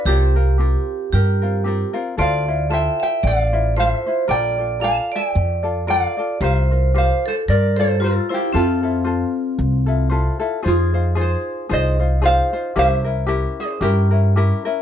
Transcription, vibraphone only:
X:1
M:4/4
L:1/8
Q:"Swing" 1/4=113
K:F
V:1 name="Vibraphone"
G4 G3 z | d2 e e d2 c2 | d2 f d3 d2 | c2 c A B A F E |
C6 z2 | [K:Fm] z8 | z8 |]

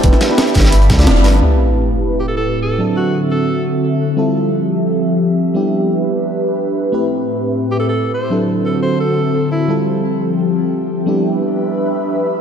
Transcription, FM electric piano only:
X:1
M:4/4
L:1/16
Q:"Swing 16ths" 1/4=174
K:Am
V:1 name="FM electric piano"
[B,DEGB]3 [B,DEGB]4- [B,DEGB] z3 [A,DEFd]3 [A,DEFB]2 | [A,CEGB]16 | [^F,CDEA]16 | [G,CEFA]16 |
[G,B,DEG]16 | [A,CEGB]16 | [^F,CDEA]16 | [G,CEFA]16 |
[G,B,DEG]16 |]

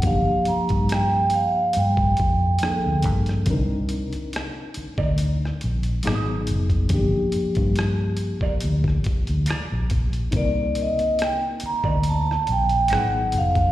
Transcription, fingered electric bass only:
X:1
M:4/4
L:1/16
Q:"Swing 16ths" 1/4=70
K:Cm
V:1 name="Fingered electric bass" clef=bass
G,,, z2 G,,4 z G,,2 F,,2 z D,, G,,2 | C,,3 z4 D,,3 B,,,2 A,,,2 F,,,2 | G,,, z2 G,,4 z D,,2 z D,, z B,,, B,,,2 | C,,3 z4 D,,3 B,,,2 A,,,2 F,,,2 |]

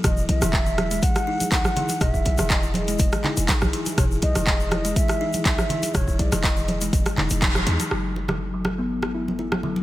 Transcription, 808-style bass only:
X:1
M:4/4
L:1/16
Q:1/4=122
K:E
V:1 name="808-style bass" clef=bass
E,,,2 B,,, E,,,4- E,,, z4 B,,, z3 | E,,,2 B,,, E,,,4- E,,, E,,, z2 E,,, z B,,, z2 | E,,,2 B,,, E,,,4- E,,, z4 B,,, z3 | E,,,2 B,,, E,,,4- E,,, E,,, z E,,, E,,,3 E,, z |
F,,,16 |]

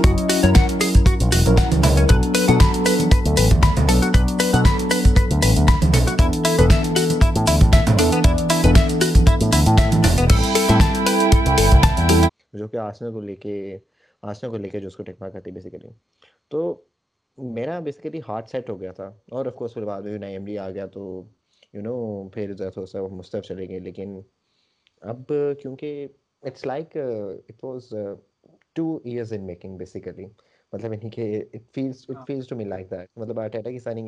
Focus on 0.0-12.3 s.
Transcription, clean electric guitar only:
X:1
M:4/4
L:1/16
Q:"Swing 16ths" 1/4=117
K:Em
V:1 name="Clean electric guitar"
F z F ^c f z ^G z F z F z f z E ^C | B z B f b z B z B z B z b z A F | B z B f b z B z B z B z b z A F | E z E B e z F z E z E z e z D B, |
E z E B e z F z E z E z e z D B, | A z A e a z B z A z A z a z G E |]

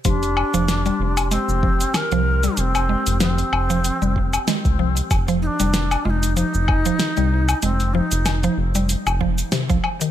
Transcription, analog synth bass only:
X:1
M:4/4
L:1/16
Q:"Swing 16ths" 1/4=95
K:Fdor
V:1 name="Analog synth bass" clef=bass
F,,,2 z F,,,2 z F,,,2 z F,,,2 z2 C,,2 z | F,,,2 z F,,,2 z F,,,2 z F,,,2 z2 C,,2 z | F,,,2 z F,,,2 z F,,,2 z F,,,2 z2 C,,2 z | F,,,2 z F,,,2 z F,,,2 z F,,,2 z2 C,, z2 |]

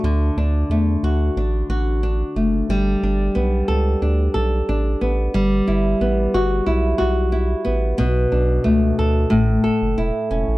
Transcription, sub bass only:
X:1
M:4/4
L:1/16
Q:1/4=91
K:D
V:1 name="Sub bass" clef=bass
D,,2 D,,2 E,,2 D,,2 A,,,2 A,,,4 F,,,2 | G,,,2 G,,,2 B,,,2 C,,2 D,,2 B,,,2 A,,,2 A,,,2 | G,,,2 G,,,2 A,,,2 G,,,2 B,,,2 B,,,4 A,,,2 | B,,,2 B,,,2 C,,2 D,,2 A,,,2 F,,, F,,, E,,, z E,,, A,,, |]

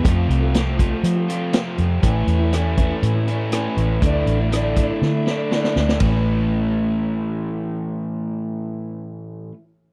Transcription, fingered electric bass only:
X:1
M:4/4
L:1/8
Q:1/4=121
K:A
V:1 name="Fingered electric bass" clef=bass
=F,, =C,,3 =F,3 F,, | A,,, E,,3 A,,3 A,,, | D,, A,,,3 D,3 D,, | A,,,8- |
A,,,8 |]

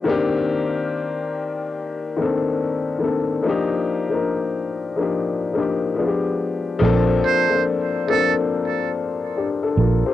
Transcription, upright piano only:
X:1
M:4/4
L:1/16
Q:"Swing 16ths" 1/4=71
K:Bb
V:1 name="Upright piano"
[E,B,CDG]6 z4 [E,B,CDA]3 z [E,B,CDA]2 | [F,B,DEG]2 z [F,B,DEB]3 z [F,B,DEG]2 z [F,B,DEG]2 [F,_A,=B,DFG]3 z | [F,B,CDA]2 z [F,B,CDA]2 z [F,B,CDA]6 [DG] [DA] [FB] [Gc] |]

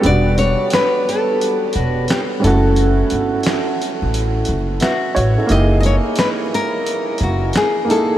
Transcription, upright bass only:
X:1
M:4/4
L:1/16
Q:"Swing 16ths" 1/4=88
K:F#phr
V:1 name="Upright bass" clef=bass
E,,,3 z6 z E,,,2 z2 F,,,2- | F,,,2 G,,, z4 A,,,3 F,,,2 z2 A,,, z | F,,,3 z6 z F,,,2 z4 |]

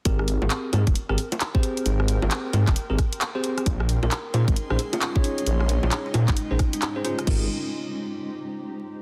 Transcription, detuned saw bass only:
X:1
M:4/4
L:1/16
Q:"Swing 16ths" 1/4=133
K:Ab
V:1 name="Detuned saw bass" clef=bass
A,,,3 A,,, z2 A,, E,,, z A,,, z6 | A,,,3 A,,, z2 A,, E,,, z A,,, z6 | B,,,3 B,,, z2 B,, A,,, z B,,, z6 | B,,,3 B,,, z2 B,, A,,, z B,,, z6 |
A,,,2 z12 z2 |]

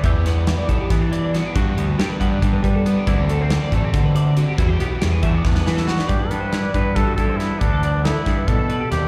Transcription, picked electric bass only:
X:1
M:7/8
L:1/8
Q:1/4=139
K:G
V:1 name="Picked electric bass" clef=bass
E,,3 B,,, E,3 | G,, D,, G,, G,, G,, G,2 | D,,3 A,,, D,3 | E,, B,,, E,, E,, E,, E,2 |
G,, G,,2 G,, G,, G,,2 | D,,3 G,, B,,2 ^D,, |]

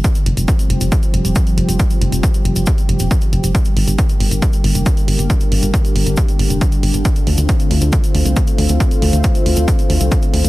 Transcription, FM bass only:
X:1
M:4/4
L:1/16
Q:1/4=137
K:Gm
V:1 name="FM bass" clef=bass
z2 F,,, F,,, z2 F,,, F,,, z2 F,,, E,,, z2 F,,, F,,, | z2 F,,, F,,, z2 F,,, F,,, z2 F,,, E,,, z2 F,,, F,,, | z2 G,,, G,,, z2 G,,, G,,, z2 G,,, F,,, z2 G,,, G,,, | z2 G,,, G,,, z2 G,,, G,,, z2 G,,, F,,, z2 G,,, G,,, |
z2 D,, D,, z2 D,, D,, z2 D,, C,, z2 D,, D,, | z2 D,, D,, z2 D,, D,, z2 D,, C,, z2 D,, D,, |]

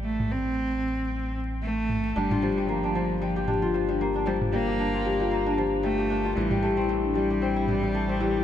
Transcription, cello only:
X:1
M:4/4
L:1/8
Q:"Swing 16ths" 1/4=114
K:Gdor
V:1 name="Cello" clef=bass
A, C4 z A,2 | G,2 F,2 F,3 z | G, B,4 z A,2 | G,2 z G,4- G, |]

